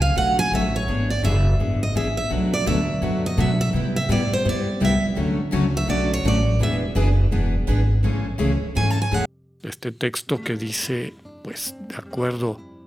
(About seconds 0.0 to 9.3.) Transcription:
Already playing: C#2
0.02 F5
0.15 B1 D3 F#3 A3 C#4 F#4 F#5
0.39 G#5
0.51 A1 D3 F#3 A3 C#4 F#4 E5
0.76 C#5
0.87 G#1 E3 B3 D4 G#4
1.10 D5
1.23 F#1 E3 B3 D4 G#4 E5
1.59 G#1 E3 B3 D4 G#4
1.83 D#5
1.95 A1 E3 B3 D4 G#4 E5
2.17 E5
2.29 B1 B2 F#3 A3 D4 F#4 B4
2.54 D5
2.66 D2 B2 F#3 A3 D4 F#4 B4 E5
3.02 F#2 B2 F#3 A3 D4 F#4 B4
3.26 D#5
3.37 B2 F#3 A3 D4 F#4 B4 E5
3.61 E5
3.73 C3 G3 B3 E4 G4
3.96 E5
4.09 A2 C3 G3 B3 E4 G4 D5
4.32 C5, muted upright bass stroke
4.45 G2 C3 G3 B3 E4 G4
4.49 D5
4.81 C2 C3 G3 B3 E4 G4 E5
5.03 muted upright bass stroke
5.17 D2 D3 F#3 A3 C#4 F#4 A4
5.51 C#2 D3 F#3 A3 C#4 F#4 A4
5.77 E5
5.87 B1 D3 F#3 A3 C#4 F#4 A4 D5
6.14 C#5
6.24 A1 D3 F#3 A3 C#4 F#4 A4
6.28 D5
6.60 E1 E3 B3 D4 G#4 B4 E5
6.95 F#1 E3 B3 D4 G#4 B4
7.31 E1 E3 B3 D4 G#4 B4
7.68 G#1 E3 B3 D4 G#4 B4
8.03 A1 C#3 E3 G#3 A3 C#4 E4 G#4 A4
8.38 C#2 C#3 E3 G#3 A3 C#4 E4 G#4 A4
8.62 muted upright bass stroke
8.75 G#2 C#3 E3 G#3 A3 C#4 E4 G#4 A4 G#5
8.90 A5
9.02 G#5
9.11 E2 C#3 E3 G#3 A3 C#4 E4 G#4 A4 F#5

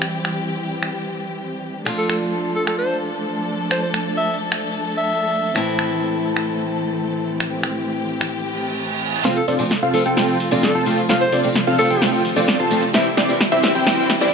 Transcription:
Already playing: E3 G3 C4 E4 G4
0.02 finger snap
0.25 finger snap
0.83 finger snap
1.85 F3 A3 D4 F4 A4, finger snap
1.98 A4
2.10 A4, finger snap
2.56 A4
2.67 A4, finger snap
2.79 C5
3.71 C5, finger snap
3.83 C5
3.94 finger snap
4.17 E5
4.52 finger snap
4.98 E5
5.55 A2 E3 A3 C4 E4, finger snap
5.79 finger snap
6.37 finger snap
7.40 G4, finger snap
7.63 finger snap
8.21 finger snap
8.33 reverse cymbal
9.24 F1 C3 F3 A3 C4 F4 A4 C5 F5, snare, closed hi-hat, riser
9.36 A4, closed hi-hat
9.48 F1 C4 F4 A4 C5 D5, open hi-hat
9.59 F3 A3 C4 F4, closed hi-hat
9.71 snare, closed hi-hat
9.82 F1 C4 F4 A4 C5 F5, closed hi-hat
9.94 F3 A3 C4 F4 A4, open hi-hat
10.05 F1 C4 F4 A4 C5 G5, closed hi-hat
10.17 F3 A3 C4 F4, snare, closed hi-hat
10.29 closed hi-hat
10.40 open hi-hat
10.51 F1 F3 A3 C4 F4 A4 C5 D5, closed hi-hat
10.63 A4, snare, closed hi-hat
10.75 F1 C4 F4 A4 C5 A5, closed hi-hat
10.86 F3 A3 C4 F4, open hi-hat
10.98 closed hi-hat
11.09 F1 F3 A3 C4 F4 A4 C5 F5, snare, closed hi-hat
11.21 C5, closed hi-hat
11.32 F1 C4 F4 A4 C5 D5, open hi-hat
11.43 F3 A3 C4 F4, closed hi-hat
11.56 snare, closed hi-hat
11.67 F1 C4 F4 A4 C5 F5, closed hi-hat
11.78 F3 A3 C4 F4 A4, open hi-hat
11.90 F1 C4 F4 A4 C5 G5, closed hi-hat
12.01 F3 A3 C4 F4, snare, closed hi-hat
12.13 closed hi-hat
12.25 open hi-hat
12.36 F1 F3 A3 C4 F4 A4 C5 D5, closed hi-hat
12.48 snare, closed hi-hat
12.60 F1 C4 F4 A4 C5 A5, closed hi-hat
12.71 F3 A3 C4 F4, open hi-hat
12.83 closed hi-hat
12.93 C2 E3 G3 C4 E4 G4 C5 E5, snare, closed hi-hat
13.06 closed hi-hat
13.17 C2 C4 E4 G4 C5 D5, snare, open hi-hat
13.28 E3 G3 C4 E4, closed hi-hat
13.41 snare, closed hi-hat
13.52 C2 C4 E4 G4 C5 E5, closed hi-hat
13.63 E3 G3 C4 E4, snare, open hi-hat
13.75 C2 C4 E4 G4 C5 G5, closed hi-hat
13.86 E3 G3 C4 E4, snare, closed hi-hat
13.98 closed hi-hat
14.10 snare, open hi-hat
14.20 C2 E3 G3 C4 E4 G4 C5 D5, closed hi-hat

